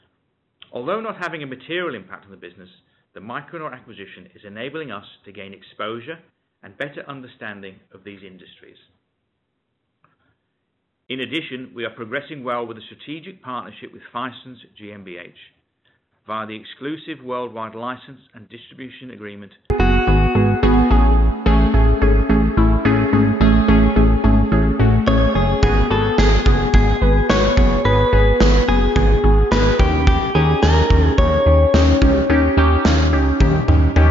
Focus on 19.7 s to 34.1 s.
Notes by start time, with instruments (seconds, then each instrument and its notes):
19.79 analog synth bass F#1, synth pluck B3 F#4 G#4, clean electric guitar F#4
20.07 analog synth bass G#1, synth pluck B3 F#4 G#4
20.35 analog synth bass G#1, synth pluck B3 F#4 G#4
20.63 analog synth bass G#1, synth pluck B3 F#4 G#4
20.90 analog synth bass A1, synth pluck A3 C#4 G#4
21.46 analog synth bass A1, synth pluck A3 C#4 G#4
21.74 analog synth bass A1, synth pluck A3 C#4 G#4
22.02 analog synth bass G#1, synth pluck A3 C#4 G#4
22.29 analog synth bass A1, synth pluck A3 C#4 G#4
22.57 analog synth bass A1, synth pluck A3 C#4 E4
22.85 analog synth bass A1, synth pluck A3 C#4 G#4
23.13 analog synth bass G#1, synth pluck A3 C#4 G#4
23.40 analog synth bass A1, synth pluck A3 C#4 G#4
23.68 analog synth bass A1, synth pluck A3 C#4 G#4
23.96 analog synth bass A1, synth pluck A3 C#4 G#4
24.24 analog synth bass G#1, synth pluck A3 C#4 G#4
24.52 analog synth bass A1, synth pluck A3 C#4 G#4
24.79 analog synth bass A1, synth pluck A3 C#4 F#4
25.07 analog synth bass A1, synth pluck A3 C#4 G#4, clean electric guitar C#5
25.35 analog synth bass F#1, synth pluck A3 C#4 G#4, clean electric guitar G#4
25.63 analog synth bass G#1, synth pluck B3 F#4 G#4, clean electric guitar G#4, kick
25.90 analog synth bass G#1, synth pluck B3 F#4 G#4, clean electric guitar A4
26.18 analog synth bass G#1, synth pluck B3 F#4 G#4, clean electric guitar G#4, snare
26.46 analog synth bass F#1, synth pluck B3 F#4 G#4, kick
26.74 analog synth bass G#1, synth pluck B3 F#4 G#4, clean electric guitar G#4, kick
27.02 analog synth bass G#1, synth pluck B3 F#4 B4
27.30 analog synth bass G#1, synth pluck B3 F#4 B4, clean electric guitar C#5, snare
27.57 analog synth bass F#1, synth pluck B3 F#4 G#4, kick
27.85 analog synth bass G#1, synth pluck B3 F#4 G#4, clean electric guitar B4
28.13 analog synth bass G#1, synth pluck B3 F#4 G#4
28.40 analog synth bass G#1, synth pluck B3 F#4 G#4, snare
28.68 analog synth bass F#1, synth pluck B3 F#4 G#4, clean electric guitar G#4
28.96 analog synth bass G#1, synth pluck B3 F#4 G#4, kick
29.24 analog synth bass G#1, synth pluck B3 F#4 G#4
29.52 analog synth bass G#1, synth pluck B3 F#4 G#4, clean electric guitar B4, snare
29.79 analog synth bass D#2, synth pluck C#4 D#4 G4, clean electric guitar G4, kick
30.07 clean electric guitar G4, kick
30.35 analog synth bass D#2, synth pluck C#4 D#4 G4, clean electric guitar G#4
30.63 analog synth bass D#2, synth pluck C#4 D#4 G4, clean electric guitar A#4, snare
30.90 analog synth bass D#2, synth pluck C#4 D#4 G4, kick
31.08 clean electric guitar G#4
31.18 analog synth bass D#2, synth pluck C#4 D#4 G4, clean electric guitar C#5, kick
31.46 analog synth bass D#2, synth pluck C#4 D#4 G4
31.74 analog synth bass D#2, synth pluck C#4 D#4 G4, snare
32.02 analog synth bass C#2, synth pluck C#4 D#4 G4, kick
32.29 analog synth bass D#2, synth pluck C#4 D#4 G4
32.57 analog synth bass D#2, synth pluck C#4 D#4 G4
32.85 analog synth bass D#2, synth pluck C#4 D#4 F4, snare
33.13 analog synth bass C#2, synth pluck C#4 D#4 G4
33.40 analog synth bass D#2, synth pluck C#4 D#4 G4, kick, high tom
33.68 analog synth bass D#2, synth pluck C#4 D#4 G4, mid tom
33.96 analog synth bass D#2, synth pluck C#4 D#4 G4, mid tom